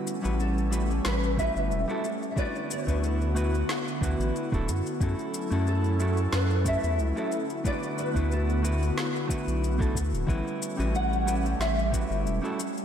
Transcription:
Already playing: hollow-body jazz guitar G3 C#4 E4 F#4 B4, analog synth pad G3 A3 C#4
0.07 shaker
0.22 analog synth bass A1, hollow-body jazz guitar G3 C#4 E4 F#4 B4, shaker
0.40 nylon-string guitar A4, shaker
0.58 shaker
0.70 hollow-body jazz guitar G3 C#4 E4 F#4 B4, shaker
0.90 shaker
1.05 analog synth bass A1, nylon-string guitar B4, snare, shaker
1.24 shaker
1.37 hollow-body jazz guitar G3 C#4 E4 F#4 B4, nylon-string guitar E5, kick, shaker
1.56 analog synth bass G1, shaker
1.71 analog synth bass E1, shaker
1.88 hollow-body jazz guitar G3 C#4 E4 F#4 A4, shaker
2.04 shaker
2.22 shaker
2.31 nylon-string guitar E5
2.36 analog synth pad D3 B3 E4 F#4, hollow-body jazz guitar A3 D4 E4 F#4 B4, nylon-string guitar D5, kick, shaker
2.55 shaker
2.71 nylon-string guitar B4, shaker
2.87 analog synth bass D2, hollow-body jazz guitar A3 D4 E4 F#4 B4, kick, shaker
3.04 nylon-string guitar A4, shaker
3.21 shaker
3.35 hollow-body jazz guitar A3 D4 E4 F#4 B4, shaker
3.54 shaker
3.69 snare, shaker
3.88 shaker
4.01 analog synth bass D2, hollow-body jazz guitar A3 D4 E4 F#4 B4, kick, shaker
4.19 analog synth bass A1, shaker
4.36 shaker
4.52 analog synth bass D1, hollow-body jazz guitar A3 D4 E4 F#4 A4, kick, shaker
4.68 analog synth bass F#2, shaker
4.86 shaker
5.00 analog synth bass F#2, analog synth pad F#3 C#4 A4, hollow-body jazz guitar A3 C#4 E4 F#4 A4, kick, shaker
5.19 shaker
5.34 shaker
5.50 analog synth bass F#2, hollow-body jazz guitar A3 C#4 E4 F#4 A4, shaker
5.67 nylon-string guitar A4, shaker
5.84 shaker
5.99 hollow-body jazz guitar A3 C#4 E4 F#4 A4, shaker
6.17 shaker
6.33 analog synth bass F#2, nylon-string guitar B4, snare, shaker
6.50 shaker
6.64 hollow-body jazz guitar A3 C#4 E4 F#4 A4, nylon-string guitar E5, kick, shaker
6.84 analog synth bass E2, shaker
6.99 analog synth bass C#2, shaker
7.15 hollow-body jazz guitar A3 C#4 E4 F#4 A4, shaker
7.31 analog synth pad D3 B3 F#4, shaker
7.50 shaker
7.64 hollow-body jazz guitar A3 D4 E4 F#4 B4, nylon-string guitar D5, kick, shaker
7.83 shaker
7.98 nylon-string guitar B4, shaker
8.14 analog synth bass D2, hollow-body jazz guitar A3 D4 E4 F#4 B4, kick, shaker
8.32 nylon-string guitar A4, shaker
8.50 shaker
8.62 hollow-body jazz guitar A3 D4 E4 F#4 B4, shaker
8.83 shaker
8.98 snare, shaker
9.16 shaker
9.27 hollow-body jazz guitar A3 D4 E4 F#4 B4, kick, shaker
9.48 analog synth bass B1, shaker
9.64 shaker
9.78 hollow-body jazz guitar A3 D4 E4 F#4 A4, kick, shaker
9.95 analog synth bass D2, kick, shaker
10.13 analog synth bass D1, shaker
10.27 analog synth bass A1, hollow-body jazz guitar G3 C#4 E4 F#4 B4, analog synth pad G3 A3 C#4, kick, shaker
10.47 shaker
10.62 shaker
10.77 analog synth bass A1, hollow-body jazz guitar G3 C#4 E4 F#4 B4, shaker
10.95 nylon-string guitar F#5, shaker
11.13 shaker
11.25 hollow-body jazz guitar G3 C#4 E4 F#4 B4, shaker
11.46 shaker
11.59 analog synth bass A1, nylon-string guitar E5, snare, shaker
11.79 shaker
11.91 hollow-body jazz guitar G3 C#4 E4 F#4 B4, kick, shaker
12.10 analog synth bass G1, shaker
12.26 analog synth bass E1, shaker
12.42 hollow-body jazz guitar G3 C#4 E4 F#4 A4, shaker
12.60 shaker
12.78 shaker

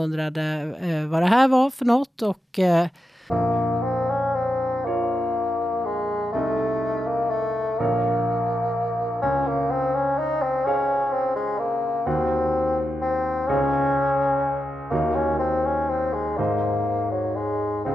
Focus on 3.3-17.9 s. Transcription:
3.30 grand piano A#1, bassoon A#3
3.83 bassoon C4
4.09 bassoon C#4
4.35 bassoon C4
4.85 bassoon A#3, grand piano F4 C#5
5.85 bassoon G#3
6.32 grand piano C2 D#4 A4 D#5, bassoon A3
7.07 bassoon A#3
7.30 bassoon A3
7.78 grand piano A#1 A#4 C#5 F5, bassoon A#3
9.22 grand piano C#2, bassoon C#4
9.47 bassoon A#3
9.71 bassoon C4
9.94 bassoon C#4
10.19 bassoon D#4
10.42 bassoon C4
10.65 bassoon C#4, grand piano G#4 C#5 F5
11.12 bassoon C4
11.35 bassoon G#3
11.59 bassoon A#3
12.06 grand piano D#2 F#4 F#5, bassoon C4
13.01 bassoon C4
13.47 grand piano C#2 G#4 C#5 F5, bassoon C#4
14.90 grand piano D#2 F#4 C#5 D#5, bassoon A#3
15.15 bassoon C#4
15.39 bassoon C4
15.65 bassoon C#4
15.89 bassoon C4
16.13 bassoon G#3
16.37 grand piano G#2 G#4 C5 D#5, bassoon A#3
17.11 bassoon F#3
17.36 bassoon G#3
17.85 grand piano C#2 G#4 C5 F5, bassoon C4

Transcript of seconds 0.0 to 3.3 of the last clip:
undrade eh, vad det här var för något och eh,